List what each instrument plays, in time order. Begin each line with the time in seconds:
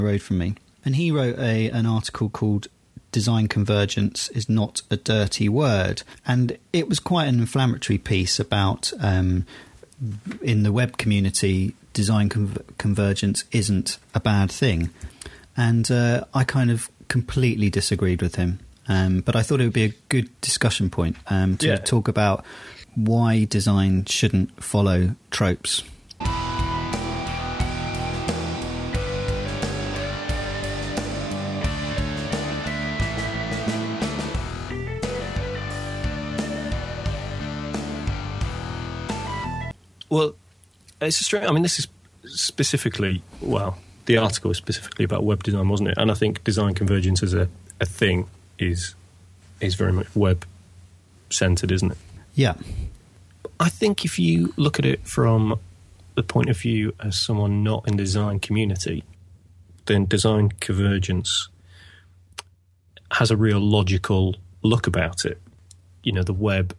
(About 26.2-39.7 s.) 26.25 fingered electric bass E1, distorted electric guitar E2 B2 E3, lead electric guitar B5, kick, crash
26.59 fingered electric bass E1, kick, crash
26.92 fingered electric bass E1, lead electric guitar G5, snare, crash
27.25 fingered electric bass E1, distorted electric guitar E2 B2 E3, crash
27.60 fingered electric bass E1, lead electric guitar G5, kick, crash
27.93 fingered electric bass E1, crash
28.13 snare
28.27 fingered electric bass E2, snare, crash
28.62 fingered electric bass E1, crash
28.93 fingered electric bass G1, distorted electric guitar G2 D3 G3, lead electric guitar B4, kick, crash
29.28 fingered electric bass G1, kick, crash
29.45 lead electric guitar C#5, snare
29.62 fingered electric bass G1, snare, crash
29.93 distorted electric guitar G2 D3 G3, lead electric guitar C#5, crash
30.06 lead electric guitar D5
30.29 fingered electric bass G1, kick, crash
30.63 fingered electric bass G1, crash
30.81 snare
30.97 fingered electric bass G1, snare, crash
31.31 fingered electric bass G2, crash
31.62 fingered electric bass D2, distorted electric guitar D3 A3 D4, lead electric guitar D5, kick, crash
31.97 fingered electric bass D2, lead electric guitar C#5, kick, crash
32.16 snare
32.31 fingered electric bass D2, lead electric guitar D5, snare, crash
32.64 fingered electric bass D2, distorted electric guitar A3 D4, lead electric guitar E5, crash
32.68 distorted electric guitar D3
32.99 fingered electric bass A1, distorted electric guitar A2 E3 A3, kick, snare
33.17 snare
33.34 fingered electric bass A1
33.51 snare
33.66 fingered electric bass A2, snare
34.00 fingered electric bass D2, distorted electric guitar A2 E3 A3, snare
34.19 snare
34.34 fingered electric bass E1, distorted electric guitar E2 B2 E3, kick, open hi-hat
34.68 fingered electric bass E1, distorted electric guitar E2 B2, lead electric guitar G4
34.88 lead electric guitar A4
35.02 fingered electric bass F#1, distorted electric guitar F#2 C#3 F#3, lead electric guitar B4, snare, open hi-hat
35.22 lead electric guitar D5
35.36 fingered electric bass G1, distorted electric guitar G2 D3 G3, lead electric guitar B4, kick
35.55 lead electric guitar D5
35.70 lead electric guitar D5, open hi-hat
36.04 fingered electric bass D2, distorted electric guitar D3 A3 D4, kick
36.38 snare, open hi-hat
36.71 fingered electric bass E1, distorted electric guitar E2 B2 E3, kick
37.05 fingered electric bass G1, distorted electric guitar G2 D3 G3, kick, open hi-hat
37.40 fingered electric bass D2, distorted electric guitar D3 A3 D4
37.74 snare, open hi-hat
38.07 fingered electric bass G1, distorted electric guitar G2 D3 G3, kick
38.41 fingered electric bass E1, distorted electric guitar E2 B2 E3, kick, open hi-hat
39.09 fingered electric bass G1, distorted electric guitar G2 D3 G3, lead electric guitar A5, snare, open hi-hat
39.27 lead electric guitar B5
39.43 fingered electric bass E1, distorted electric guitar E2 B2, lead electric guitar A5
39.61 lead electric guitar E5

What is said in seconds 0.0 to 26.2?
road from me. And he wrote a an article called design convergence is not a dirty word. And it was quite an inflammatory piece about, um, in the web community, design con- convergence isn't a bad thing. And uh, I kind of completely disagreed with him. Um, but I thought it would be a good discussion point um, to Yeah. talk about why design shouldn't follow tropes.